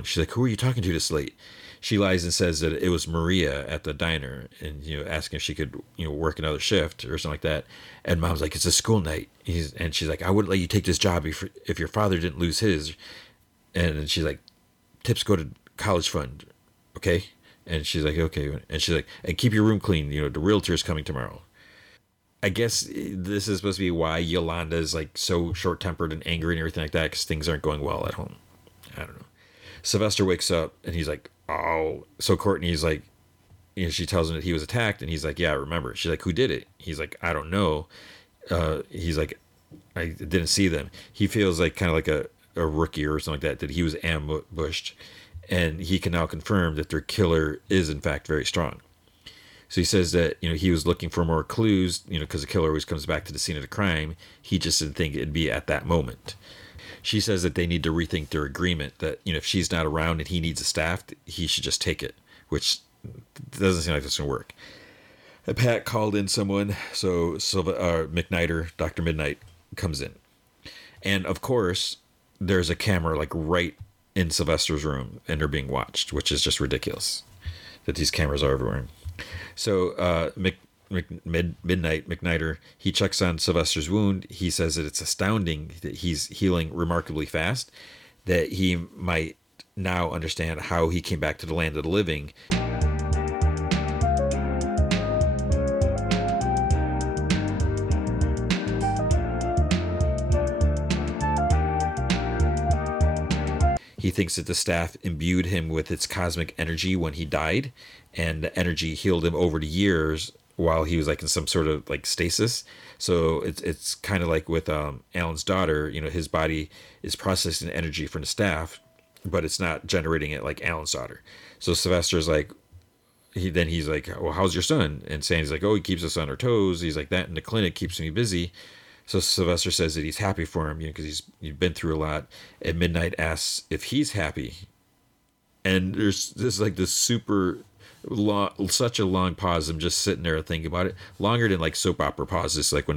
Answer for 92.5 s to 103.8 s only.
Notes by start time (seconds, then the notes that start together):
92.51 A#1 D#3 A#3 D4 G4, snare, closed hi-hat
92.81 D2 D4 G4, kick, closed hi-hat
92.85 A#3
92.99 closed hi-hat
93.11 A#3 D4 G4, kick, closed hi-hat
93.28 closed hi-hat
93.41 D#2 A#3 D4 G4, kick, closed hi-hat
93.57 closed hi-hat
93.71 D2 A#3 D4 G4, snare, closed hi-hat
93.88 snare, closed hi-hat
94.01 C#2 G#3 C4 F5, kick, closed hi-hat
94.05 F3
94.17 C#5, closed hi-hat
94.31 C#3 F3 G#3 C4 F5, closed hi-hat
94.61 F3 G#3 C4, closed hi-hat
94.78 C#2 D#5, kick, closed hi-hat
94.90 G#1 C#3 F3 G#3 C4, snare, closed hi-hat
95.20 C2 F3 G#3 C4, kick, closed hi-hat
95.39 closed hi-hat
95.50 F3 G#3 C#5, kick, closed hi-hat
95.68 closed hi-hat
95.80 G#1 F3 G#3 C4, kick, closed hi-hat
95.96 F5, closed hi-hat
96.09 C#3 F3 G#3 C4, snare, closed hi-hat
96.28 snare, closed hi-hat
96.39 B1 F3 G#3 C4 G5, closed hi-hat
96.57 closed hi-hat
96.70 C2 C3 G3 A#3 D#4, kick, closed hi-hat
96.99 G3 A#3 D#4, closed hi-hat
97.16 D2, closed hi-hat
97.30 G1 C3 G3 A#3 D#4, snare, closed hi-hat
97.48 closed hi-hat
97.59 G1 G3 A#3 D#4, kick, closed hi-hat
97.77 closed hi-hat
97.88 C3 G3 A#3 D#4, kick, closed hi-hat
98.07 A#1, closed hi-hat
98.19 C2 G3 A#3 D#4, kick, closed hi-hat
98.37 A#1, closed hi-hat
98.50 C3 G3 A#3 D#4, snare, closed hi-hat
98.66 A1, snare, closed hi-hat
98.80 G#1 G3 A#3 D#4 G5, open hi-hat
98.96 A1 D#5, closed hi-hat
99.10 A#1 A#2 F3 A3 D4, kick, closed hi-hat
99.14 F5
99.40 F3 A3 D4, closed hi-hat
99.57 D2, kick, closed hi-hat
99.61 D#5
99.70 F2 A#2 F3 A3, snare, closed hi-hat
100.00 C2 F3 A3, kick, closed hi-hat
100.18 closed hi-hat
100.30 A#2 F3 A3 D5, kick, closed hi-hat
100.34 D4
100.47 closed hi-hat
100.60 D2 F3 A3 D4, kick, closed hi-hat
100.77 closed hi-hat
100.90 A#2 F3 A3 D4, snare, closed hi-hat
101.07 snare, closed hi-hat
101.19 D2 F3 A3 D4 A5, closed hi-hat
101.37 F5, closed hi-hat
101.50 D#2 D#3 A#3 D4 G4 G5, kick, closed hi-hat
101.79 A#3 D4 G4, closed hi-hat
101.97 C2 F5, closed hi-hat
102.09 A#1 D#3 A#3 D4 G4, snare, closed hi-hat
102.40 D2 A#3 D4 G4, kick, closed hi-hat
102.57 closed hi-hat
102.66 F5, kick
102.71 A#3 G4 D#5, closed hi-hat
102.86 closed hi-hat
102.99 D#2 A#3 D4 G4, kick, closed hi-hat
103.17 closed hi-hat
103.30 D2 A#3 D4 G4, snare, closed hi-hat
103.47 snare, closed hi-hat
103.58 C#2 G#3 C4 F4 F5, kick, closed hi-hat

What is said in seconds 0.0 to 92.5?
She's like, "Who are you talking to this late?" She lies and says that it was Maria at the diner, and you know, asking if she could, you know, work another shift or something like that. And mom's like, "It's a school night." He's, and she's like, "I wouldn't let you take this job if if your father didn't lose his." And she's like, "Tips go to college fund, okay?" And she's like, okay. And she's like, and keep your room clean. You know, the realtor is coming tomorrow. I guess this is supposed to be why Yolanda is like so short tempered and angry and everything like that because things aren't going well at home. I don't know. Sylvester wakes up and he's like, oh. So Courtney's like, you know, she tells him that he was attacked and he's like, yeah, I remember. She's like, who did it? He's like, I don't know. Uh, he's like, I didn't see them. He feels like kind of like a, a rookie or something like that, that he was ambushed and he can now confirm that their killer is in fact very strong. So he says that you know he was looking for more clues, you know, because the killer always comes back to the scene of the crime. He just didn't think it'd be at that moment. She says that they need to rethink their agreement. That you know if she's not around and he needs a staff, he should just take it, which doesn't seem like this gonna work. Pat called in someone, so Silva, uh, McNider, Doctor Midnight, comes in, and of course there's a camera like right in Sylvester's room and they're being watched, which is just ridiculous that these cameras are everywhere. So uh, Mc, Mc, Mid, Midnight McNider he checks on Sylvester's wound. He says that it's astounding that he's healing remarkably fast. That he might now understand how he came back to the land of the living.